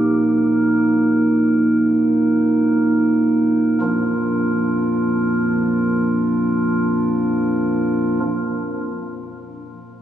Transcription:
Already playing: A#1 A#2 A#3 D#4 A#4
3.81 A#1 F2 F3 A#3 D4 F4 A#4

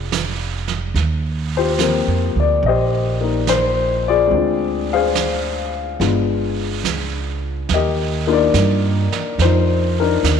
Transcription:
Already playing: F1 G#3 C4 D4 F4 G#4 D5 G5
0.12 snare, hi-hat pedal
0.68 snare
0.94 D#2, brush sweep, snare
1.57 F4 G4 C5
1.79 F3 A#3 C4 F4, snare, hi-hat pedal
2.07 F2
2.35 D2
2.40 D5
2.63 A#1 D#5, brush sweep
2.68 G4 C5
3.21 A#3 D#4
3.47 C5, snare, hi-hat pedal
4.08 F4 G#4 D5
4.27 D2 G#3 C4
4.32 D4, brush sweep
4.38 F4
4.93 G#4 C5 F5
5.15 snare, hi-hat pedal
6.00 G1 G#3 B3 D4 F4, brush sweep, snare
6.84 C#2, snare, hi-hat pedal
7.69 D#2, brush sweep, snare
7.74 G4 A#4 D#5
8.27 A#3 D4 D#4 F4
8.32 F4 A#4 D5
8.54 G2, snare, hi-hat pedal
9.12 muted upright bass stroke, snare
9.39 F2 C5, brush sweep, snare
9.44 D#4 F4
10.00 D4 D#4 A#4
10.23 D#2, snare, hi-hat pedal

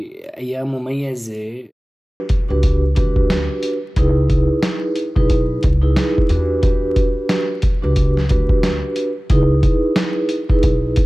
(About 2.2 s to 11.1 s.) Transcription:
2.29 kick, closed hi-hat
2.49 C#2 D4 F#4 G4 B4
2.63 kick, closed hi-hat
2.95 D2 D4 F#4 G4 B4, kick, closed hi-hat
3.16 kick
3.30 snare, closed hi-hat
3.63 closed hi-hat
3.96 C#2 D#4 E4 G#4 B4, kick, closed hi-hat
4.30 kick, closed hi-hat
4.63 snare, closed hi-hat
4.96 closed hi-hat
5.16 B1 D#4 E4 G#4 B4, kick
5.30 kick, closed hi-hat
5.63 C#2, kick, closed hi-hat
5.82 D#4 E4 G#4 B4
5.96 snare, closed hi-hat
6.18 kick
6.29 E2 D4 F#4 G4 B4, closed hi-hat
6.62 D4 F#4 G4 B4, kick, closed hi-hat
6.96 kick, closed hi-hat
7.29 snare, closed hi-hat
7.62 kick, closed hi-hat
7.82 C#2 D4 F#4 G4 B4
7.96 kick, closed hi-hat
8.17 snare
8.29 D2 D4 F#4 G4 B4, kick, closed hi-hat
8.49 kick
8.63 snare, closed hi-hat
8.96 closed hi-hat
9.30 C#2 D#4 E4 G#4 B4, kick, closed hi-hat
9.63 kick, closed hi-hat
9.96 snare, closed hi-hat
10.29 closed hi-hat
10.49 D#4 E4 G#4 B4, kick
10.63 B1, kick, closed hi-hat
10.96 kick, closed hi-hat

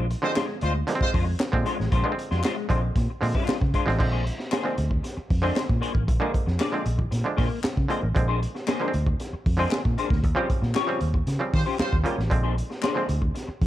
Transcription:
Already playing: A#1
0.10 muted clean electric guitar stroke, closed hi-hat
0.22 D3 F3 G#3 C4 D4 F4 C5, snare
0.35 G#3 D4 F4 C5, snare, clap, closed hi-hat
0.48 muted clean electric guitar stroke
0.61 D2 G#3 D4 F4 C5, closed hi-hat
0.75 muted clean electric guitar stroke
0.87 D3 F3 G#3 A#3, muted clean electric guitar stroke, snare, closed hi-hat
0.95 C4
1.01 G#3 F4 C5, muted fingered electric bass stroke, kick
1.13 F2 G#3 D4 F4 C5, kick, open hi-hat
1.26 muted clean electric guitar stroke
1.40 snare, clap, closed hi-hat
1.52 A#2 D3 F3 G#3 C4, muted clean electric guitar stroke, kick
1.65 G#3 D4 F4 C5, closed hi-hat
1.79 A1, muted clean electric guitar stroke, snare
1.91 A#1 G#3 D4 F4 C5, kick, closed hi-hat
2.04 D3 F3 G#3 B3
2.12 C4
2.18 muted clean electric guitar stroke, closed hi-hat
2.31 F2 G#3 D4 F4 C5, snare
2.44 G#3 D4 F4 C5, snare, clap, closed hi-hat
2.58 muted clean electric guitar stroke
2.69 A#1 D3 F3 G#3 C4 D4 F4 C5, kick, closed hi-hat
2.84 muted clean electric guitar stroke
2.96 A#2, muted clean electric guitar stroke, kick, snare, closed hi-hat
3.10 muted clean electric guitar stroke
3.21 A#2 D3 F3 G#3 C4, open hi-hat
3.35 G#3 D4 F4 C5, kick
3.48 muted fingered electric bass stroke, snare, clap, closed hi-hat
3.61 C#3, muted clean electric guitar stroke, kick
3.74 G#3 D4 F4 C5, kick, closed hi-hat
3.86 A1 D3 F3 G#3 C4, muted clean electric guitar stroke, snare
3.99 A#1 D3 F3 G#3 C4, muted clean electric guitar stroke, kick, crash
4.12 A#3 D4 G#4 C5
4.25 muted clean electric guitar stroke, closed hi-hat
4.38 muted clean electric guitar stroke, snare
4.51 A#3 D4 G#4 C5, snare, clap, closed hi-hat
4.64 D3 F3 G#3 C4
4.77 D2, muted clean electric guitar stroke, closed hi-hat
4.90 muted clean electric guitar stroke, kick
5.03 muted clean electric guitar stroke, snare, closed hi-hat
5.17 muted clean electric guitar stroke, muted fingered electric bass stroke
5.30 F2, kick, open hi-hat
5.42 D3 F3 G#3 A#3 C4 D4 G#4 C5
5.56 snare, clap, closed hi-hat
5.69 A#2, muted clean electric guitar stroke, kick
5.81 A#3 D4 G#4 C5, closed hi-hat
5.94 A1, muted clean electric guitar stroke, kick
6.07 A#1, muted clean electric guitar stroke, kick, closed hi-hat
6.20 D3 F3 G#3 A#3 D4 G#4 C5
6.33 muted clean electric guitar stroke, kick, closed hi-hat
6.46 F2, muted clean electric guitar stroke, snare
6.59 A#3 D4 G#4 D5, snare, clap, closed hi-hat
6.72 D3 F3 G#3 C4
6.86 A#1, muted clean electric guitar stroke, closed hi-hat
6.98 muted clean electric guitar stroke, kick
7.11 A#2, muted clean electric guitar stroke, snare, closed hi-hat
7.24 D3 F3 G#3 D4, muted clean electric guitar stroke
7.37 A#2 A#3 D4 G#4 C5, kick, open hi-hat
7.50 muted clean electric guitar stroke
7.63 muted clean electric guitar stroke, muted fingered electric bass stroke, snare, clap, closed hi-hat
7.77 C#3, kick
7.88 D3 F3 G#3 A#3 C4 D4 G#4 C5, closed hi-hat
8.02 A1, muted clean electric guitar stroke
8.15 A#1 D3 F3 G#3 C4, muted clean electric guitar stroke, kick, closed hi-hat
8.28 A#3 D4 G#4 C5
8.43 closed hi-hat
8.55 muted clean electric guitar stroke, snare
8.67 A#3 D4 G#4 C5, snare, clap, closed hi-hat
8.80 D3 F3 G#3 A#3
8.88 C4
8.94 D2, muted clean electric guitar stroke, closed hi-hat
9.06 muted clean electric guitar stroke, kick
9.20 muted clean electric guitar stroke, snare, closed hi-hat
9.33 muted fingered electric bass stroke, muted clean electric guitar stroke
9.46 F2, kick, open hi-hat
9.57 D3 F3 G#3 A#3 C4 D4 G#4 C5
9.71 snare, clap, closed hi-hat
9.85 A#2, muted clean electric guitar stroke, kick
9.98 A#3 D4 G#4 C5, closed hi-hat
10.10 D2, muted clean electric guitar stroke, kick, snare
10.24 D#2, muted clean electric guitar stroke, kick, closed hi-hat
10.35 C#3 F3 G3 C4 C#4 F4 G4 C5
10.50 muted clean electric guitar stroke, kick, closed hi-hat
10.62 A#2, muted clean electric guitar stroke, snare
10.75 C#4 F4 G4 C#5, snare, clap, closed hi-hat
10.87 C#3 F3 G3 C4
11.01 D#2, muted clean electric guitar stroke, closed hi-hat
11.14 muted clean electric guitar stroke, kick
11.27 C#3, muted clean electric guitar stroke, snare, closed hi-hat
11.39 C#3 F3 G3 C4, muted clean electric guitar stroke
11.53 D#3 G3 F4 C5, kick, open hi-hat
11.66 C#4 F4 G4 C5
11.79 G3 F4 C5, muted clean electric guitar stroke, muted fingered electric bass stroke, snare, clap, closed hi-hat
11.93 D#2, kick
12.04 C#3 F3 G3 A#3 C#4 F4 G4 C5, closed hi-hat
12.17 A1, muted clean electric guitar stroke, snare
12.30 A#1 D3 F3 G#3 C4, muted clean electric guitar stroke, kick, closed hi-hat
12.43 A#3 D4 G#4 C5
12.57 muted clean electric guitar stroke, closed hi-hat
12.70 muted clean electric guitar stroke, snare
12.82 A#3 D4 G#4 C5, snare, clap, closed hi-hat
12.95 D3 F3 G#3 C4
13.09 D2, muted clean electric guitar stroke, closed hi-hat
13.22 muted clean electric guitar stroke, kick
13.34 muted clean electric guitar stroke, snare, closed hi-hat
13.47 muted clean electric guitar stroke, muted fingered electric bass stroke
13.61 F2, kick, open hi-hat

